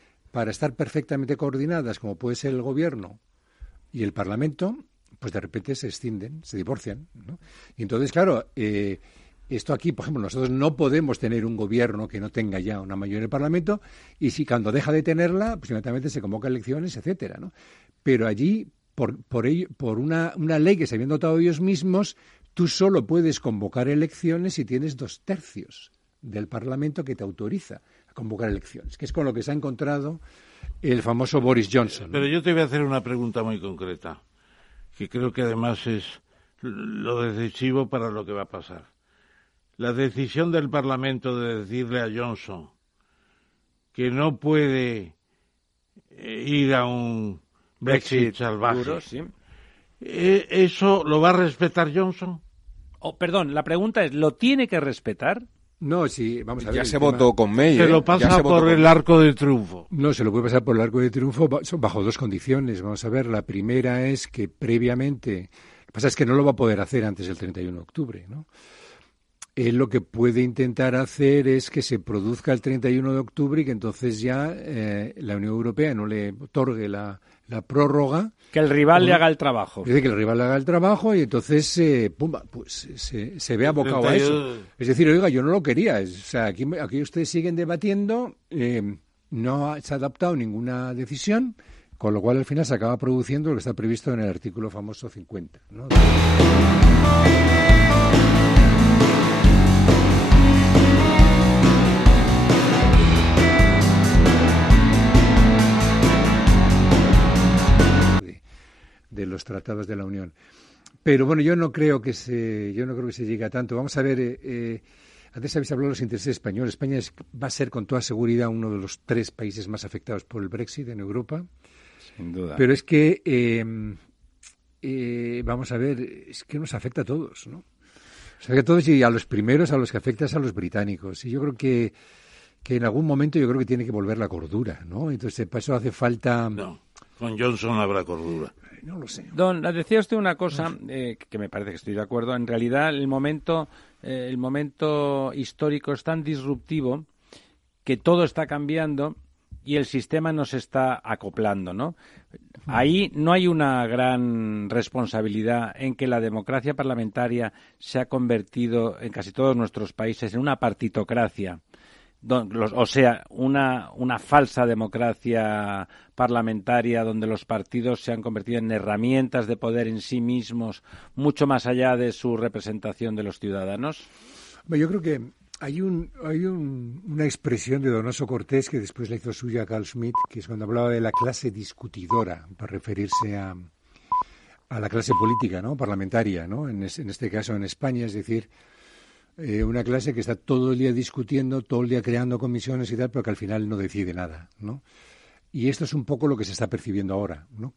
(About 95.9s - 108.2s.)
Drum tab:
CC |x---------------|----------------|----------------|----------------|
HH |o-o-o-o-o-o-o-o-|o-o-o-o-o-o-o-o-|o-o-o-o-o-o-o-o-|o-o-o-o-o-o-o---|
SD |----o-------o---|----o-------o---|----o-------o-o-|----o-------o-o-|
FT |----------------|----------------|----------------|---------------o|
BD |o-------o-------|o-------o-------|o-------o-------|o-------o-------|

CC |x---------------|----------------|----------------|
HH |--x-x-x-x-x-x-x-|x-x-x-x-x-x-x-x-|x-x-x-x-x-x-x-x-|
SD |----o-------o---|----o-------o---|----o-------o---|
FT |----------------|----------------|----------------|
BD |o-----o----o----|o---o-o---------|o-----o----o----|